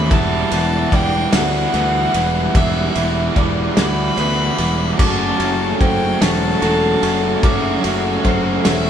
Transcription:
0.00 0.13 D#2 medium
0.00 0.10 E3 loud
0.00 0.12 E4 medium
0.00 4.95 G4 medium
0.00 0.11 A4 medium
0.00 0.14 B5 loud
0.10 0.43 E1 loud
0.10 0.51 E3 loud
0.10 0.51 G3 loud
0.10 0.52 B3 loud
0.10 0.52 E4 loud
0.10 0.92 E5 medium
0.10 4.96 E5 medium
0.10 0.96 A5 loud
0.10 4.96 B5 medium
0.10 kick loud
0.10 ride loud
0.51 0.84 E1 loud
0.51 0.91 E3 medium
0.51 0.92 G3 medium
0.51 0.93 B3 medium
0.51 0.93 E4 loud
0.51 ride medium
0.92 1.24 E1 loud
0.92 1.32 E3 medium
0.92 1.32 G3 loud
0.92 1.32 B3 loud
0.92 1.34 E4 loud
0.92 1.74 D5 medium
0.92 1.37 G5 loud
0.92 kick medium
0.92 ride medium
1.32 1.65 D2 medium
1.32 1.73 E3 medium
1.32 1.73 G3 medium
1.32 1.73 B3 medium
1.32 1.74 E4 loud
1.32 2.58 F#5 loud
1.32 snare loud
1.32 ride loud
1.73 2.06 D2 loud
1.73 2.13 E3 medium
1.73 2.13 G3 medium
1.73 2.14 B3 loud
1.73 2.15 E4 medium
1.73 2.56 B4 medium
1.73 ride medium
2.14 2.47 E1 loud
2.14 2.54 E3 medium
2.14 2.54 G3 medium
2.14 2.55 B3 medium
2.14 2.56 E4 loud
2.14 ride medium
2.54 2.87 E1 loud
2.54 2.95 E3 loud
2.54 2.95 G3 loud
2.54 2.95 B3 loud
2.54 2.97 E4 loud
2.54 3.37 E5 medium
2.54 3.38 E5 medium
2.54 kick loud
2.54 ride loud
2.95 3.28 E1 loud
2.95 3.36 E3 medium
2.95 3.36 G3 loud
2.95 3.36 B3 medium
2.95 3.37 E4 medium
2.95 ride medium
3.36 3.68 E1 medium
3.36 3.76 E3 medium
3.36 3.76 G3 loud
3.36 3.77 B3 medium
3.36 3.78 E4 loud
3.36 4.18 D5 medium
3.36 kick medium
3.36 ride medium
3.77 4.09 D2 medium
3.77 4.17 E3 medium
3.77 4.17 G3 medium
3.77 4.17 B3 medium
3.77 4.19 E4 medium
3.77 4.96 B5 loud
3.77 snare loud
3.77 ride loud
4.17 4.50 D2 medium
4.17 4.58 E3 medium
4.17 4.58 G3 medium
4.17 4.58 B3 medium
4.17 4.59 E4 medium
4.17 4.99 B4 medium
4.17 ride medium
4.58 4.91 E1 medium
4.58 4.98 E3 medium
4.58 4.97 G3 medium
4.58 4.97 B3 medium
4.58 4.99 E4 medium
4.58 ride medium
4.98 5.31 F#1 loud
4.98 5.39 F#3 loud
4.98 5.40 A3 loud
4.98 5.39 C#4 loud
4.98 5.41 F#4 loud
4.98 8.90 A4 medium
4.98 8.90 E5 medium
4.98 5.77 A5 loud
4.98 7.41 C6 medium
4.98 5.81 D6 medium
4.98 kick loud
4.98 crash loud
5.39 5.72 F#1 medium
5.39 5.79 F#3 medium
5.39 5.80 A3 medium
5.39 5.80 C#4 medium
5.39 5.81 F#4 medium
5.39 ride medium
5.80 6.13 F#1 medium
5.80 6.20 F#3 medium
5.80 6.20 A3 medium
5.80 6.20 C#4 loud
5.80 6.21 F#4 medium
5.80 6.62 C5 medium
5.80 6.23 G5 loud
5.80 kick medium
5.80 ride medium
6.20 6.54 E1 medium
6.20 6.61 F#3 medium
6.20 6.61 A3 medium
6.20 6.61 C#4 medium
6.20 6.62 F#4 medium
6.20 7.45 A5 loud
6.20 snare loud
6.20 ride loud
6.61 6.94 E1 medium
6.61 7.02 F#3 medium
6.61 7.01 A3 medium
6.61 7.02 C#4 medium
6.61 7.03 F#4 medium
6.61 7.44 A4 medium
6.61 ride medium
7.02 7.35 F#1 loud
7.02 7.42 F#3 medium
7.02 7.42 A3 medium
7.02 7.43 C#4 medium
7.02 7.44 F#4 medium
7.02 ride medium
7.43 7.76 F#1 loud
7.43 7.83 F#3 loud
7.43 7.83 A3 loud
7.43 7.84 C#4 loud
7.43 7.85 F#4 loud
7.43 8.25 E5 medium
7.43 8.90 B5 medium
7.43 8.25 D6 medium
7.43 kick loud
7.43 ride loud
7.84 8.17 F#1 loud
7.84 8.24 F#3 medium
7.84 8.24 A3 medium
7.84 8.25 C#4 loud
7.84 8.26 F#4 medium
7.84 ride medium
8.25 8.57 F#1 medium
8.25 8.65 F#3 medium
8.25 8.64 A3 loud
8.25 8.65 C#4 loud
8.25 8.66 F#4 loud
8.25 8.90 C5 medium
8.25 kick medium
8.25 ride medium
8.65 8.90 E1 medium
8.65 8.90 F#3 medium
8.65 8.90 A3 medium
8.65 8.90 C#4 medium
8.65 8.90 F#4 medium
8.65 8.90 E5 loud
8.65 snare loud
8.65 ride loud

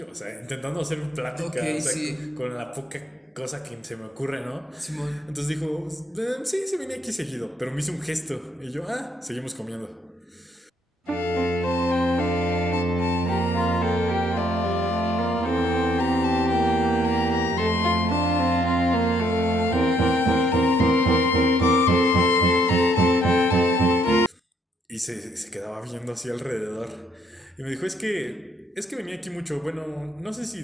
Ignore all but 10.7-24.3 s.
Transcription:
11.08 15.41 F2 soft
11.08 11.16 D4 soft
11.08 11.66 A4 soft
11.08 11.60 F5 medium
11.36 11.44 C4 soft
11.63 12.20 C4 soft
11.63 12.19 C5 soft
11.63 11.93 A5 medium
11.91 12.20 G5 medium
12.18 12.74 D4 soft
12.18 13.28 A4 soft
12.18 12.72 F5 medium
12.73 13.27 C4 soft
12.73 12.81 A5 medium
13.00 13.27 A5 medium
13.28 13.81 A#3 soft
13.28 13.37 G4 soft
13.28 13.82 A#5 medium
13.55 13.84 F4 soft
13.82 14.38 A#3 soft
13.82 14.10 A4 soft
13.82 14.39 G5 medium
14.08 14.36 G4 soft
14.36 14.65 A3 soft
14.36 15.47 F4 soft
14.36 15.45 D5 medium
14.64 14.91 G3 soft
14.91 15.20 A3 soft
15.18 15.47 A#3 soft
15.45 17.54 E2 soft
15.45 15.71 C4 soft
15.45 16.00 A4 soft
15.45 16.02 G5 medium
15.71 16.54 C4 soft
15.98 17.04 G4 soft
15.98 16.26 A#5 medium
16.24 16.50 A5 medium
16.51 17.58 A#3 soft
16.51 17.06 G5 medium
17.05 17.57 G4 soft
17.05 17.32 A#5 medium
17.32 17.59 A#5 medium
17.58 19.68 F2 soft
17.58 18.13 A3 soft
17.58 17.66 A4 medium
17.58 18.11 C6 medium
17.84 17.92 F4 medium
18.11 18.41 D4 soft
18.11 19.21 F4 medium
18.11 18.65 A5 medium
18.39 18.65 C4 medium
18.65 18.95 C4 medium
18.65 19.74 F5 medium
18.93 19.21 A#3 medium
19.19 19.72 A3 medium
19.19 19.73 A4 soft
19.72 19.80 E2 soft
19.72 19.99 C4 medium
19.72 19.99 A#4 medium
19.72 20.53 G5 medium
19.99 20.07 E2 medium
19.99 20.26 C4 soft
19.99 20.26 A#4 soft
20.26 20.34 E2 medium
20.26 20.52 C4 medium
20.26 20.53 A#4 soft
20.52 20.61 E2 medium
20.52 20.78 C4 medium
20.52 20.80 A#4 soft
20.52 20.82 A#5 medium
20.79 20.88 E2 medium
20.79 21.05 C4 medium
20.79 21.07 A#4 medium
20.79 21.61 C6 medium
21.06 21.15 E2 medium
21.06 21.33 C4 medium
21.06 21.34 A#4 soft
21.33 21.42 E2 soft
21.33 21.60 C4 medium
21.33 21.60 A#4 soft
21.60 21.69 E2 medium
21.60 21.87 C4 soft
21.60 21.88 A#4 medium
21.60 21.88 D6 medium
21.87 21.96 F2 medium
21.87 22.14 C4 medium
21.87 22.16 A4 medium
21.87 22.70 C6 medium
22.15 22.23 F2 medium
22.15 22.42 C4 soft
22.15 22.43 A4 medium
22.42 22.50 F2 medium
22.42 22.69 C4 soft
22.42 22.70 A4 medium
22.69 22.78 F2 soft
22.69 22.96 C4 medium
22.69 22.97 A4 soft
22.69 22.95 A#5 medium
22.96 23.06 F2 medium
22.96 23.23 C4 medium
22.96 23.24 A4 medium
22.96 23.23 A5 medium
23.23 23.32 F2 medium
23.23 23.51 C4 medium
23.23 23.51 A4 medium
23.23 23.52 G5 medium
23.51 23.60 F2 medium
23.51 23.78 C4 medium
23.51 23.79 A4 soft
23.51 24.05 A5 medium
23.79 23.88 F2 medium
23.79 24.06 C4 soft
23.79 24.05 A4 soft
24.06 24.15 D2 medium
24.06 24.26 F4 medium
24.06 24.26 A#4 medium
24.06 24.26 A#5 medium

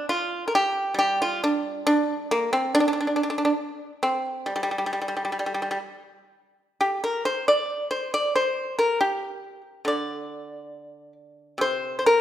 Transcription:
0.00 1.84 C3 soft
0.09 0.44 F4 medium
0.48 0.53 A#4 medium
0.55 0.95 G4 medium
0.94 3.58 G3 medium
0.99 1.18 G4 medium
1.22 1.41 F4 medium
1.44 1.83 D4 medium
1.87 2.26 D4 medium
2.31 2.50 A#3 medium
2.53 2.72 C4 medium
2.75 2.79 D4 medium
2.80 2.86 D4 medium
2.88 2.92 D4 medium
2.93 2.99 D4 medium
3.01 3.06 D4 medium
3.07 3.14 D4 soft
3.16 3.22 D4 medium
3.23 3.29 D4 medium
3.30 3.36 D4 medium
3.38 3.44 D4 medium
3.45 3.51 D4 medium
4.03 4.44 C4 medium
4.46 4.54 G3 medium
4.56 4.62 G3 medium
4.63 4.70 G3 medium
4.71 4.77 G3 soft
4.78 4.85 G3 soft
4.86 4.92 G3 soft
4.93 5.00 G3 soft
5.02 5.07 G3 soft
5.08 5.15 G3 soft
5.17 5.23 G3 soft
5.25 5.31 G3 soft
5.32 5.38 G3 soft
5.39 5.45 G3 soft
5.46 5.53 G3 soft
5.54 5.61 G3 medium
5.62 5.69 G3 soft
5.71 5.77 G3 medium
6.81 7.00 G4 medium
7.04 7.23 A#4 medium
7.25 7.45 C5 medium
7.48 7.88 D5 medium
7.91 8.10 C5 medium
8.14 8.33 D5 medium
8.36 8.75 C5 medium
8.79 8.98 A#4 medium
9.01 9.61 G4 medium
9.85 12.21 D3 medium
9.85 11.12 D5 medium
11.58 12.21 C3 soft
11.58 11.96 C5 medium
11.99 12.05 C5 soft
12.06 12.21 A#4 medium

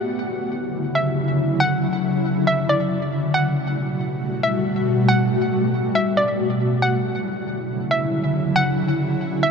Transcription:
0.00 3.31 C#3 medium
0.00 3.31 D3 medium
0.00 3.31 F#3 medium
0.00 3.31 E4 medium
0.00 0.91 F#5 medium
0.95 1.57 E5 medium
1.60 2.43 F#5 loud
2.47 2.68 E5 medium
2.69 3.31 D5 medium
3.34 6.79 B2 medium
3.34 6.79 G3 medium
3.34 6.79 A3 medium
3.34 6.79 F#4 medium
3.34 4.39 F#5 medium
4.43 5.05 E5 medium
5.09 5.91 F#5 loud
5.95 6.16 E5 medium
6.17 6.78 D5 medium
6.82 9.51 C#3 medium
6.82 9.51 D3 medium
6.82 9.51 F#3 medium
6.82 9.51 E4 medium
6.82 7.87 F#5 medium
7.91 8.52 E5 medium
8.56 9.39 F#5 loud
9.43 9.51 E5 medium

